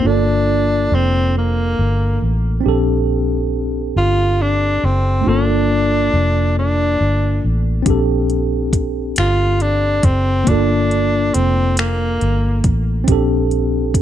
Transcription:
0.00 tine electric piano A#3 D4
0.05 fingered electric bass G1, tenor saxophone D4, tine electric piano F4 A4
0.92 fingered electric bass F1, tenor saxophone C4
1.38 tenor saxophone A#3
1.79 fingered electric bass G1
2.22 fingered electric bass A1
2.61 tine electric piano C4 D4
2.66 fingered electric bass A#1, tine electric piano G4 A4
3.96 fingered electric bass G1, tenor saxophone F4
4.42 tenor saxophone D4
4.84 fingered electric bass F#1, tenor saxophone C4
5.21 tine electric piano A3 D4
5.26 fingered electric bass G1, tine electric piano A#3 F4 A4, tenor saxophone D4
6.14 fingered electric bass F1
6.59 tenor saxophone D4
7.01 fingered electric bass G1
7.44 fingered electric bass A1
7.82 tine electric piano C4 D4, kick, closed hi-hat
7.87 fingered electric bass A#1, tine electric piano G4 A4
8.30 closed hi-hat
8.73 kick, closed hi-hat
9.16 fingered electric bass G1, tenor saxophone F4, finger snap, closed hi-hat
9.60 tenor saxophone D4, closed hi-hat
10.03 fingered electric bass F#1, tenor saxophone C4, kick, closed hi-hat
10.44 fingered electric bass G1, tine electric piano A#3 D4, kick, closed hi-hat
10.49 tenor saxophone D4, tine electric piano F4 A4
10.91 closed hi-hat
11.34 fingered electric bass F1, tenor saxophone C4, closed hi-hat
11.77 tenor saxophone A#3, finger snap, closed hi-hat
12.21 fingered electric bass G1, closed hi-hat
12.64 fingered electric bass A1, kick, closed hi-hat
13.04 tine electric piano C4 C#4, kick, closed hi-hat
13.09 fingered electric bass A#1, tine electric piano G4 A4
13.13 tine electric piano D4
13.51 closed hi-hat
13.94 kick, closed hi-hat

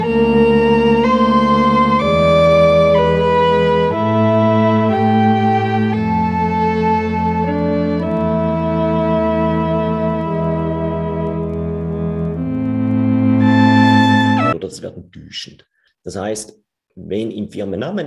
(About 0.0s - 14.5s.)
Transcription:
0.06 cello D2, viola A#3, violin A#4 A#5
0.56 viola A#3
1.03 cello D2, violin C5 C6
1.52 viola A#3
1.99 cello E2, violin D5 D6
2.03 viola G#3
2.51 viola G#3
2.94 cello E2, violin B4 B5
3.48 viola G#3
3.95 cello A2, viola A3, violin E4 E5
4.46 viola A3
4.92 cello A2, violin G4 G5
5.43 viola A3
5.92 cello F2, viola A3, violin A4 A5
6.44 viola A3
6.96 cello F2
7.47 viola A3, violin D4 D5
8.02 viola A3, violin E4 E5
8.06 cello E2
8.62 viola A3
9.17 cello E2
9.71 viola A3
10.26 cello E2, viola G#3
10.79 viola G#3
11.35 cello E2
11.88 viola G#3
12.43 cello A2, viola C4
13.43 violin A5 A6
14.40 viola D4, violin E5 E6
14.44 cello B2

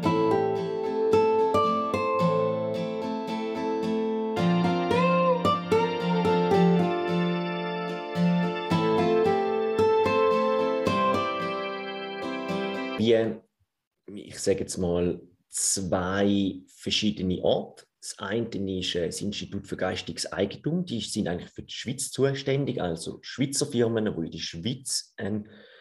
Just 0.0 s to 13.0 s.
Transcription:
0.03 steel-string acoustic guitar A2 E3 A3 C4 E4 A4, nylon-string guitar E4
0.31 nylon-string guitar G4
0.55 steel-string acoustic guitar A3 C4 E4 A4
0.83 steel-string acoustic guitar A3 C4 E4 A4
1.11 steel-string acoustic guitar A3 C4 E4 A4, nylon-string guitar A4
1.39 steel-string acoustic guitar A3 C4 E4 A4
1.54 nylon-string guitar D5
1.64 steel-string acoustic guitar A3 C4 E4 A4
1.94 nylon-string guitar C5
2.19 steel-string acoustic guitar A2 E3 A3 C4 E4 A4
2.74 steel-string acoustic guitar A3 C4 E4 A4
3.02 steel-string acoustic guitar A3 C4 E4 A4
3.27 steel-string acoustic guitar A3 C4 E4 A4
3.55 steel-string acoustic guitar A3 C4 E4 A4
3.83 steel-string acoustic guitar A3 C4 E4 A4
4.36 steel-string acoustic guitar A#2 D3 F3 C4 D4 A#4, tonewheel organ F3 C4 D4 A#4, nylon-string guitar F4
4.64 steel-string acoustic guitar F3 C4 D4 A#4, nylon-string guitar F4
4.91 steel-string acoustic guitar F3 C4 D4 A#4, nylon-string guitar C5
5.45 nylon-string guitar D5
5.72 steel-string acoustic guitar F3 C4 D4 A#4, nylon-string guitar A#4
6.00 steel-string acoustic guitar F3 C4 D4 A#4
6.13 nylon-string guitar A4
6.25 steel-string acoustic guitar C4 D4 A#4, nylon-string guitar A4
6.29 steel-string acoustic guitar F3
6.51 steel-string acoustic guitar D3 F3 D4 F4, tonewheel organ A3 A4, nylon-string guitar G4
6.55 steel-string acoustic guitar A4
6.79 steel-string acoustic guitar D4 F4 A4, nylon-string guitar F4
7.08 steel-string acoustic guitar F3 D4 F4 A4
7.88 steel-string acoustic guitar D4 F4 A4
8.15 steel-string acoustic guitar F3 D4 F4 A4
8.43 steel-string acoustic guitar D4 F4 A4
8.70 steel-string acoustic guitar A2 E3 A3 C4 E4 A4, tonewheel organ E3 C4, nylon-string guitar E4
8.97 steel-string acoustic guitar A3 C4 E4 A4, nylon-string guitar F4
9.24 steel-string acoustic guitar A3 C4 E4 A4, nylon-string guitar G4
9.79 nylon-string guitar A4
10.04 steel-string acoustic guitar A3 C4 E4 A4, nylon-string guitar C5
10.31 steel-string acoustic guitar A3 C4 E4 A4
10.59 steel-string acoustic guitar A3 C4 E4 A4
10.85 steel-string acoustic guitar C3 G3 C4 E4 C5, tonewheel organ G3 G4, nylon-string guitar C5
11.13 steel-string acoustic guitar C4 E4 C5, nylon-string guitar D5
11.40 steel-string acoustic guitar G3 C4 E4 C5
12.22 steel-string acoustic guitar C4 E4 C5
12.48 steel-string acoustic guitar G3 C4 E4 C5
12.74 steel-string acoustic guitar C4 E4 C5

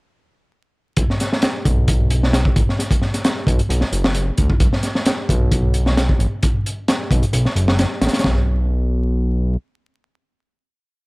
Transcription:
0.97 analog synth bass B1, kick, closed hi-hat
1.10 snare
1.20 snare, closed hi-hat
1.33 snare
1.42 snare, closed hi-hat
1.65 analog synth bass B1, kick, closed hi-hat
1.88 kick, closed hi-hat
2.10 closed hi-hat
2.23 snare
2.33 snare, closed hi-hat
2.45 kick
2.56 analog synth bass A1, kick, closed hi-hat
2.69 snare
2.79 snare, closed hi-hat
2.91 kick, closed hi-hat
3.02 snare
3.14 snare, closed hi-hat
3.24 snare, closed hi-hat
3.47 analog synth bass B1, kick, closed hi-hat
3.59 closed hi-hat
3.69 analog synth bass B1, closed hi-hat
3.81 snare
3.92 analog synth bass F#1, closed hi-hat
4.04 snare
4.14 closed hi-hat
4.37 analog synth bass D2, kick, closed hi-hat
4.50 kick
4.60 analog synth bass B1, kick, closed hi-hat
4.73 snare
4.83 snare, closed hi-hat
4.95 snare
5.05 snare, closed hi-hat
5.29 analog synth bass B1, kick, closed hi-hat
5.52 kick, closed hi-hat
5.74 closed hi-hat
5.86 snare
5.97 snare, closed hi-hat
6.09 kick
6.19 analog synth bass A1, closed hi-hat
6.43 kick, closed hi-hat
6.66 closed hi-hat
6.88 snare, closed hi-hat
7.11 analog synth bass B1, kick, closed hi-hat
7.23 closed hi-hat
7.33 analog synth bass B1, closed hi-hat
7.45 snare
7.56 analog synth bass F#1, closed hi-hat
7.68 snare
7.79 analog synth bass F#1, snare, closed hi-hat
8.01 analog synth bass A1, snare, closed hi-hat
8.07 snare, closed hi-hat
8.13 snare, closed hi-hat
8.19 snare, closed hi-hat
8.24 analog synth bass B1, kick, snare

